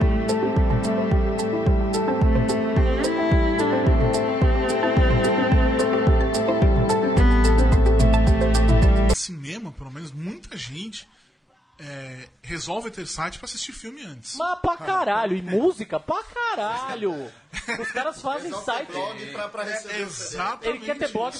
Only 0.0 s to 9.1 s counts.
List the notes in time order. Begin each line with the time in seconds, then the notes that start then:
Already playing: A1 A2 A3 C4 E4 G4 A4 E5
0.01 G3 A5, kick
0.29 A4 C5, shaker
0.42 C4 G4
0.56 G3 A3, kick
0.70 A4 A5, mid tom
0.84 A3, shaker
0.98 C5
1.11 G4, kick
1.25 G4
1.39 A3 A5, shaker
1.53 E4
1.66 G3 C5, kick
1.81 G4
1.94 A4, shaker
2.08 C4 A5
2.21 A3, kick
2.35 A4 C5, mid tom
2.49 A3 G4, shaker
2.75 C4 G4 A4 A5, kick
2.90 G4
3.04 A3 E4 C5, shaker
3.18 E4 G4
3.31 G3, kick
3.46 A5
3.59 D4 A4, shaker
3.72 C4 C5
3.86 A3 C4 G4, kick
4.00 A4, mid tom
4.14 A3 A5, shaker
4.41 G4 C5, kick
4.55 G4
4.69 A3, shaker
4.83 E4 A5
4.96 G3, kick
5.10 C5, mid tom
5.24 G4 A4, shaker
5.38 C4
5.52 A3 A5, kick
5.65 A4
5.79 A3 C5, shaker
5.93 G4
6.07 G4, kick
6.20 G4 A5
6.34 A3, shaker
6.48 E4 C5
6.62 G3 G4, kick
6.76 mid tom
6.89 A4 A5, shaker
7.03 C4
7.17 A1 A2 G3 B3 G4, kick, shaker
7.23 A3
7.31 shaker
7.44 A4 A5, shaker
7.58 C4 E5, shaker
7.72 A3 C5, kick, shaker
7.86 G4 A4, shaker
7.99 A3 G4, mid tom, shaker
8.13 A5, shaker
8.27 G4, kick, shaker
8.41 G4 C5, shaker
8.55 A3 G4, shaker
8.68 E4, mid tom, shaker
8.82 G3 A5, kick, shaker
8.96 shaker
9.10 A4 C5, shaker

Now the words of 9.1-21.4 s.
cinema, pelo menos, muita gente é, resolve ter site pra assistir filme antes. Mas pra caralho, e música pra caralho. Os caras fazem Resolve site. blog pra, pra receber o CD. Exatamente. Ele quer ter blog isso.